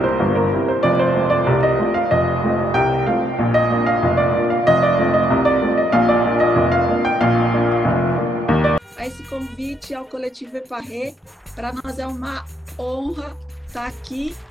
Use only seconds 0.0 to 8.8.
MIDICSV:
0, 0, Header, 1, 2, 480
1, 0, Start_track
1, 0, Key_signature, -2, "major"
1, 0, Tempo, 636943
1, 638, Time_signature, 2, 2, 24, 8
1, 6615, End_track
2, 0, Start_track
2, 0, Title_t, "Upright piano"
2, 0, Program_c, 0, 0
2, 0, Control_c, 0, 64, 127
2, 0, Note_on_c, 0, 36, 77
2, 0, Note_on_c, 0, 48, 80
2, 0, Note_on_c, 0, 55, 51
2, 0, Note_on_c, 0, 60, 41
2, 0, Note_on_c, 0, 64, 48
2, 0, Note_on_c, 0, 70, 77
2, 28, Note_on_c, 0, 72, 77
2, 148, Note_on_c, 0, 31, 73
2, 148, Note_on_c, 0, 43, 73
2, 163, Control_c, 0, 64, 0
2, 168, Note_off_c, 0, 64, 0
2, 168, Note_off_c, 0, 70, 0
2, 172, Note_off_c, 0, 55, 0
2, 173, Note_off_c, 0, 36, 0
2, 173, Note_off_c, 0, 48, 0
2, 173, Note_off_c, 0, 60, 0
2, 266, Note_on_c, 0, 70, 68
2, 273, Note_off_c, 0, 72, 0
2, 356, Note_off_c, 0, 31, 0
2, 356, Note_off_c, 0, 43, 0
2, 395, Note_on_c, 0, 55, 45
2, 399, Note_on_c, 0, 64, 54
2, 401, Note_on_c, 0, 60, 49
2, 512, Note_off_c, 0, 70, 0
2, 515, Note_on_c, 0, 72, 65
2, 528, Note_off_c, 0, 55, 0
2, 531, Note_off_c, 0, 64, 0
2, 532, Note_off_c, 0, 60, 0
2, 624, Note_on_c, 0, 74, 87
2, 629, Note_on_c, 0, 29, 71
2, 630, Note_on_c, 0, 41, 79
2, 637, Note_off_c, 0, 72, 0
2, 749, Note_on_c, 0, 72, 79
2, 751, Note_off_c, 0, 74, 0
2, 776, Control_c, 0, 64, 127
2, 837, Note_off_c, 0, 29, 0
2, 838, Note_off_c, 0, 41, 0
2, 869, Note_on_c, 0, 57, 39
2, 870, Note_on_c, 0, 60, 43
2, 876, Note_on_c, 0, 65, 45
2, 979, Note_on_c, 0, 74, 85
2, 994, Note_off_c, 0, 72, 0
2, 1004, Note_off_c, 0, 57, 0
2, 1005, Note_off_c, 0, 60, 0
2, 1009, Note_off_c, 0, 65, 0
2, 1104, Note_on_c, 0, 36, 75
2, 1108, Note_on_c, 0, 48, 76
2, 1130, Control_c, 0, 64, 0
2, 1227, Note_on_c, 0, 75, 83
2, 1230, Note_off_c, 0, 74, 0
2, 1315, Note_off_c, 0, 36, 0
2, 1317, Note_off_c, 0, 48, 0
2, 1350, Note_on_c, 0, 57, 46
2, 1355, Note_on_c, 0, 60, 50
2, 1357, Note_on_c, 0, 65, 52
2, 1464, Note_on_c, 0, 77, 79
2, 1473, Note_off_c, 0, 75, 0
2, 1485, Note_off_c, 0, 57, 0
2, 1488, Note_off_c, 0, 60, 0
2, 1489, Note_off_c, 0, 65, 0
2, 1589, Note_on_c, 0, 75, 86
2, 1590, Note_on_c, 0, 29, 73
2, 1592, Note_off_c, 0, 77, 0
2, 1593, Note_on_c, 0, 41, 74
2, 1751, Control_c, 0, 64, 127
2, 1798, Note_off_c, 0, 29, 0
2, 1800, Note_off_c, 0, 41, 0
2, 1834, Note_on_c, 0, 57, 50
2, 1834, Note_on_c, 0, 60, 47
2, 1836, Note_on_c, 0, 65, 46
2, 1968, Note_off_c, 0, 57, 0
2, 1968, Note_off_c, 0, 60, 0
2, 1969, Note_off_c, 0, 65, 0
2, 2066, Note_on_c, 0, 79, 100
2, 2067, Note_on_c, 0, 48, 70
2, 2069, Note_on_c, 0, 36, 70
2, 2075, Note_off_c, 0, 75, 0
2, 2086, Control_c, 0, 64, 0
2, 2277, Note_off_c, 0, 48, 0
2, 2278, Note_off_c, 0, 36, 0
2, 2310, Note_on_c, 0, 77, 70
2, 2313, Note_off_c, 0, 79, 0
2, 2313, Note_on_c, 0, 57, 42
2, 2317, Note_on_c, 0, 60, 46
2, 2321, Note_on_c, 0, 65, 51
2, 2447, Note_off_c, 0, 57, 0
2, 2450, Note_off_c, 0, 60, 0
2, 2453, Note_off_c, 0, 65, 0
2, 2552, Note_on_c, 0, 34, 71
2, 2556, Note_on_c, 0, 46, 82
2, 2669, Note_on_c, 0, 75, 96
2, 2675, Note_off_c, 0, 77, 0
2, 2710, Control_c, 0, 64, 127
2, 2760, Note_off_c, 0, 34, 0
2, 2762, Note_off_c, 0, 46, 0
2, 2793, Note_on_c, 0, 58, 42
2, 2799, Note_on_c, 0, 62, 46
2, 2800, Note_on_c, 0, 65, 46
2, 2912, Note_on_c, 0, 77, 80
2, 2915, Note_off_c, 0, 75, 0
2, 2927, Note_off_c, 0, 58, 0
2, 2932, Note_off_c, 0, 62, 0
2, 2932, Note_off_c, 0, 65, 0
2, 3032, Note_on_c, 0, 29, 75
2, 3035, Note_on_c, 0, 41, 75
2, 3048, Control_c, 0, 64, 0
2, 3144, Note_on_c, 0, 74, 83
2, 3156, Note_off_c, 0, 77, 0
2, 3240, Note_off_c, 0, 29, 0
2, 3241, Note_off_c, 0, 41, 0
2, 3274, Note_on_c, 0, 58, 50
2, 3278, Note_on_c, 0, 62, 51
2, 3281, Note_on_c, 0, 65, 50
2, 3392, Note_off_c, 0, 74, 0
2, 3393, Note_on_c, 0, 77, 69
2, 3408, Note_off_c, 0, 58, 0
2, 3411, Note_off_c, 0, 62, 0
2, 3413, Note_off_c, 0, 65, 0
2, 3517, Note_off_c, 0, 77, 0
2, 3518, Note_on_c, 0, 75, 106
2, 3520, Note_on_c, 0, 29, 76
2, 3521, Note_on_c, 0, 41, 84
2, 3636, Note_on_c, 0, 74, 84
2, 3640, Note_off_c, 0, 75, 0
2, 3654, Control_c, 0, 64, 127
2, 3724, Note_off_c, 0, 29, 0
2, 3725, Note_off_c, 0, 41, 0
2, 3758, Note_on_c, 0, 57, 47
2, 3762, Note_on_c, 0, 60, 46
2, 3764, Note_on_c, 0, 65, 53
2, 3871, Note_on_c, 0, 75, 85
2, 3879, Note_off_c, 0, 74, 0
2, 3891, Note_off_c, 0, 57, 0
2, 3893, Note_off_c, 0, 60, 0
2, 3895, Note_off_c, 0, 65, 0
2, 3997, Note_on_c, 0, 36, 73
2, 3997, Note_on_c, 0, 48, 79
2, 4010, Control_c, 0, 64, 0
2, 4108, Note_on_c, 0, 74, 92
2, 4116, Note_off_c, 0, 75, 0
2, 4203, Note_off_c, 0, 36, 0
2, 4203, Note_off_c, 0, 48, 0
2, 4235, Note_on_c, 0, 60, 46
2, 4236, Note_on_c, 0, 57, 45
2, 4238, Note_on_c, 0, 65, 53
2, 4351, Note_on_c, 0, 75, 78
2, 4355, Note_off_c, 0, 74, 0
2, 4369, Note_off_c, 0, 57, 0
2, 4369, Note_off_c, 0, 60, 0
2, 4371, Note_off_c, 0, 65, 0
2, 4464, Note_on_c, 0, 77, 95
2, 4468, Note_on_c, 0, 34, 81
2, 4468, Note_on_c, 0, 46, 85
2, 4476, Note_off_c, 0, 75, 0
2, 4586, Note_on_c, 0, 74, 88
2, 4593, Note_off_c, 0, 77, 0
2, 4631, Control_c, 0, 64, 127
2, 4678, Note_off_c, 0, 34, 0
2, 4678, Note_off_c, 0, 46, 0
2, 4710, Note_on_c, 0, 62, 49
2, 4711, Note_on_c, 0, 58, 46
2, 4715, Note_on_c, 0, 65, 53
2, 4823, Note_on_c, 0, 75, 89
2, 4833, Note_off_c, 0, 74, 0
2, 4845, Note_off_c, 0, 58, 0
2, 4845, Note_off_c, 0, 62, 0
2, 4849, Note_off_c, 0, 65, 0
2, 4941, Note_on_c, 0, 41, 77
2, 4942, Note_on_c, 0, 29, 78
2, 4969, Control_c, 0, 64, 0
2, 5061, Note_on_c, 0, 77, 94
2, 5071, Note_off_c, 0, 75, 0
2, 5153, Note_off_c, 0, 41, 0
2, 5154, Note_off_c, 0, 29, 0
2, 5185, Note_on_c, 0, 58, 55
2, 5188, Note_on_c, 0, 62, 45
2, 5192, Note_on_c, 0, 65, 57
2, 5311, Note_off_c, 0, 77, 0
2, 5311, Note_on_c, 0, 79, 94
2, 5321, Note_off_c, 0, 58, 0
2, 5324, Note_off_c, 0, 62, 0
2, 5326, Note_off_c, 0, 65, 0
2, 5431, Note_on_c, 0, 77, 91
2, 5434, Note_on_c, 0, 34, 83
2, 5435, Note_off_c, 0, 79, 0
2, 5436, Note_on_c, 0, 46, 91
2, 5574, Control_c, 0, 64, 127
2, 5640, Note_off_c, 0, 34, 0
2, 5642, Note_off_c, 0, 46, 0
2, 5679, Note_on_c, 0, 58, 53
2, 5681, Note_on_c, 0, 62, 54
2, 5681, Note_on_c, 0, 65, 43
2, 5811, Note_off_c, 0, 58, 0
2, 5812, Note_off_c, 0, 62, 0
2, 5813, Note_off_c, 0, 65, 0
2, 5912, Note_on_c, 0, 29, 83
2, 5913, Note_on_c, 0, 41, 69
2, 5914, Note_off_c, 0, 77, 0
2, 5928, Control_c, 0, 64, 0
2, 6119, Note_off_c, 0, 29, 0
2, 6119, Note_off_c, 0, 41, 0
2, 6159, Note_on_c, 0, 58, 51
2, 6161, Note_on_c, 0, 62, 49
2, 6164, Note_on_c, 0, 65, 56
2, 6290, Note_off_c, 0, 58, 0
2, 6292, Note_off_c, 0, 62, 0
2, 6294, Note_off_c, 0, 65, 0
2, 6394, Note_on_c, 0, 39, 96
2, 6394, Note_on_c, 0, 51, 78
2, 6512, Note_on_c, 0, 74, 88
2, 6523, Control_c, 0, 64, 127
2, 6599, Note_off_c, 0, 39, 0
2, 6599, Note_off_c, 0, 51, 0
2, 6615, Note_off_c, 0, 74, 0
2, 6615, End_track
0, 0, End_of_file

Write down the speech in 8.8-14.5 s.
a esse convite ao coletivo Eparré. Para nós é uma honra estar aqui.